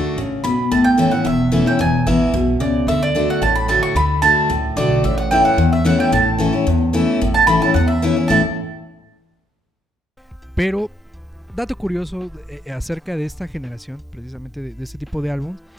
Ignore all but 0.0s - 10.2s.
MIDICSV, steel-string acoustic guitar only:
0, 0, Header, 1, 2, 480
1, 0, Start_track
1, 0, Tempo, 270514
1, 1278, Time_signature, 4, 2, 24, 8
1, 18046, End_track
2, 0, Start_track
2, 0, Title_t, "Steel-string acoustic guitar"
2, 0, Program_c, 0, 25
2, 0, Note_on_c, 0, 50, 84
2, 0, Note_on_c, 0, 57, 97
2, 0, Note_on_c, 0, 62, 96
2, 0, Note_on_c, 0, 66, 106
2, 295, Note_off_c, 0, 50, 0
2, 298, Note_off_c, 0, 57, 0
2, 303, Note_off_c, 0, 62, 0
2, 310, Note_off_c, 0, 66, 0
2, 316, Note_on_c, 0, 49, 87
2, 774, Note_off_c, 0, 49, 0
2, 787, Note_on_c, 0, 47, 98
2, 1249, Note_off_c, 0, 47, 0
2, 1268, Note_on_c, 0, 45, 100
2, 1731, Note_on_c, 0, 52, 83
2, 1740, Note_on_c, 0, 57, 94
2, 1755, Note_on_c, 0, 61, 97
2, 1757, Note_on_c, 0, 64, 110
2, 1972, Note_off_c, 0, 64, 0
2, 1982, Note_off_c, 0, 52, 0
2, 1986, Note_off_c, 0, 57, 0
2, 1993, Note_on_c, 0, 64, 73
2, 1994, Note_off_c, 0, 61, 0
2, 2023, Note_on_c, 0, 61, 50
2, 2185, Note_off_c, 0, 45, 0
2, 2211, Note_on_c, 0, 40, 96
2, 2221, Note_off_c, 0, 64, 0
2, 2236, Note_off_c, 0, 61, 0
2, 2691, Note_on_c, 0, 52, 94
2, 2702, Note_on_c, 0, 57, 92
2, 2715, Note_on_c, 0, 61, 83
2, 2717, Note_on_c, 0, 64, 94
2, 2927, Note_off_c, 0, 64, 0
2, 2941, Note_off_c, 0, 52, 0
2, 2946, Note_off_c, 0, 57, 0
2, 2949, Note_on_c, 0, 64, 62
2, 2953, Note_off_c, 0, 61, 0
2, 2974, Note_on_c, 0, 61, 46
2, 3135, Note_off_c, 0, 40, 0
2, 3175, Note_on_c, 0, 40, 101
2, 3178, Note_off_c, 0, 64, 0
2, 3191, Note_off_c, 0, 61, 0
2, 3666, Note_on_c, 0, 52, 98
2, 3674, Note_on_c, 0, 56, 94
2, 3684, Note_on_c, 0, 59, 94
2, 3695, Note_on_c, 0, 64, 99
2, 4097, Note_off_c, 0, 40, 0
2, 4126, Note_off_c, 0, 52, 0
2, 4130, Note_off_c, 0, 56, 0
2, 4135, Note_off_c, 0, 59, 0
2, 4140, Note_off_c, 0, 64, 0
2, 4145, Note_on_c, 0, 47, 97
2, 4605, Note_off_c, 0, 47, 0
2, 4617, Note_on_c, 0, 49, 85
2, 5080, Note_off_c, 0, 49, 0
2, 5119, Note_on_c, 0, 50, 92
2, 5563, Note_off_c, 0, 50, 0
2, 5584, Note_on_c, 0, 50, 81
2, 5599, Note_on_c, 0, 57, 82
2, 5602, Note_on_c, 0, 62, 93
2, 5611, Note_on_c, 0, 66, 96
2, 6043, Note_off_c, 0, 50, 0
2, 6051, Note_off_c, 0, 57, 0
2, 6052, Note_off_c, 0, 62, 0
2, 6057, Note_off_c, 0, 66, 0
2, 6064, Note_on_c, 0, 45, 101
2, 6535, Note_on_c, 0, 50, 85
2, 6544, Note_on_c, 0, 57, 93
2, 6556, Note_on_c, 0, 62, 101
2, 6562, Note_on_c, 0, 66, 88
2, 6979, Note_off_c, 0, 45, 0
2, 6998, Note_off_c, 0, 50, 0
2, 7003, Note_off_c, 0, 57, 0
2, 7009, Note_off_c, 0, 62, 0
2, 7012, Note_off_c, 0, 66, 0
2, 7021, Note_on_c, 0, 50, 87
2, 7469, Note_off_c, 0, 50, 0
2, 7490, Note_on_c, 0, 50, 88
2, 7500, Note_on_c, 0, 57, 92
2, 7507, Note_on_c, 0, 62, 96
2, 7523, Note_on_c, 0, 66, 99
2, 7956, Note_off_c, 0, 50, 0
2, 7961, Note_off_c, 0, 57, 0
2, 7964, Note_off_c, 0, 62, 0
2, 7972, Note_off_c, 0, 66, 0
2, 7977, Note_on_c, 0, 45, 102
2, 8456, Note_on_c, 0, 50, 95
2, 8464, Note_on_c, 0, 57, 87
2, 8476, Note_on_c, 0, 62, 97
2, 8483, Note_on_c, 0, 66, 100
2, 8895, Note_off_c, 0, 45, 0
2, 8918, Note_off_c, 0, 50, 0
2, 8923, Note_off_c, 0, 57, 0
2, 8928, Note_off_c, 0, 62, 0
2, 8932, Note_off_c, 0, 66, 0
2, 8941, Note_on_c, 0, 45, 90
2, 9425, Note_on_c, 0, 52, 84
2, 9436, Note_on_c, 0, 57, 89
2, 9443, Note_on_c, 0, 61, 95
2, 9455, Note_on_c, 0, 64, 99
2, 9858, Note_off_c, 0, 45, 0
2, 9883, Note_off_c, 0, 52, 0
2, 9888, Note_off_c, 0, 57, 0
2, 9892, Note_off_c, 0, 61, 0
2, 9898, Note_off_c, 0, 64, 0
2, 9902, Note_on_c, 0, 40, 96
2, 10374, Note_on_c, 0, 52, 85
2, 10386, Note_on_c, 0, 57, 101
2, 10396, Note_on_c, 0, 61, 108
2, 10402, Note_on_c, 0, 64, 110
2, 10818, Note_off_c, 0, 40, 0
2, 10837, Note_off_c, 0, 52, 0
2, 10843, Note_off_c, 0, 57, 0
2, 10849, Note_off_c, 0, 61, 0
2, 10852, Note_off_c, 0, 64, 0
2, 10867, Note_on_c, 0, 45, 96
2, 11329, Note_on_c, 0, 52, 86
2, 11347, Note_on_c, 0, 57, 87
2, 11352, Note_on_c, 0, 61, 100
2, 11362, Note_on_c, 0, 64, 102
2, 11559, Note_off_c, 0, 64, 0
2, 11577, Note_off_c, 0, 52, 0
2, 11581, Note_on_c, 0, 64, 64
2, 11586, Note_off_c, 0, 57, 0
2, 11588, Note_off_c, 0, 61, 0
2, 11606, Note_on_c, 0, 61, 56
2, 11781, Note_off_c, 0, 45, 0
2, 11811, Note_off_c, 0, 64, 0
2, 11824, Note_off_c, 0, 61, 0
2, 11828, Note_on_c, 0, 40, 90
2, 12299, Note_on_c, 0, 52, 85
2, 12307, Note_on_c, 0, 57, 104
2, 12318, Note_on_c, 0, 61, 94
2, 12322, Note_on_c, 0, 64, 98
2, 12743, Note_off_c, 0, 40, 0
2, 12761, Note_off_c, 0, 52, 0
2, 12765, Note_off_c, 0, 57, 0
2, 12770, Note_off_c, 0, 61, 0
2, 12772, Note_off_c, 0, 64, 0
2, 12801, Note_on_c, 0, 45, 95
2, 13261, Note_on_c, 0, 52, 94
2, 13272, Note_on_c, 0, 57, 92
2, 13279, Note_on_c, 0, 61, 88
2, 13290, Note_on_c, 0, 64, 106
2, 13504, Note_off_c, 0, 52, 0
2, 13505, Note_off_c, 0, 64, 0
2, 13509, Note_off_c, 0, 57, 0
2, 13513, Note_off_c, 0, 61, 0
2, 13526, Note_on_c, 0, 64, 62
2, 13552, Note_on_c, 0, 61, 54
2, 13710, Note_off_c, 0, 45, 0
2, 13745, Note_off_c, 0, 64, 0
2, 13758, Note_off_c, 0, 61, 0
2, 13770, Note_on_c, 0, 40, 93
2, 14236, Note_on_c, 0, 52, 87
2, 14245, Note_on_c, 0, 57, 93
2, 14257, Note_on_c, 0, 61, 91
2, 14267, Note_on_c, 0, 64, 104
2, 14462, Note_off_c, 0, 64, 0
2, 14473, Note_off_c, 0, 52, 0
2, 14477, Note_off_c, 0, 57, 0
2, 14483, Note_off_c, 0, 61, 0
2, 14484, Note_on_c, 0, 64, 59
2, 14510, Note_on_c, 0, 61, 45
2, 14676, Note_off_c, 0, 40, 0
2, 14705, Note_off_c, 0, 64, 0
2, 14710, Note_off_c, 0, 61, 0
2, 14710, Note_on_c, 0, 45, 93
2, 14726, Note_on_c, 0, 52, 80
2, 14727, Note_on_c, 0, 57, 88
2, 14731, Note_on_c, 0, 61, 93
2, 14735, Note_on_c, 0, 64, 101
2, 14910, Note_off_c, 0, 45, 0
2, 14919, Note_off_c, 0, 52, 0
2, 14919, Note_off_c, 0, 57, 0
2, 14921, Note_off_c, 0, 61, 0
2, 14923, Note_off_c, 0, 64, 0
2, 18046, End_track
0, 0, End_of_file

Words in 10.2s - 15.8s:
pero dato curioso eh, acerca de esta generación, precisamente de, este tipo de álbum,